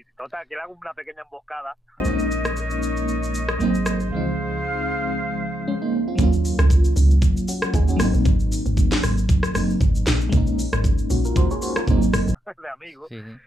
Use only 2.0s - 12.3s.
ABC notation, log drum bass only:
X:1
M:4/4
L:1/16
Q:"Swing 16ths" 1/4=116
K:Ebdor
V:1 name="Log drum bass" clef=bass
z16 | z16 | E,,3 D,,3 D,,2 z4 E,,2 A,,, B,,, | A,,,3 A,,,3 A,,,4 G,,,2 A,,,2 B,,,2 |
B,,,3 A,,,3 B,,,2 z4 A,,,2 G,,, A,,, |]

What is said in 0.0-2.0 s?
total, que le hago una pequeña emboscada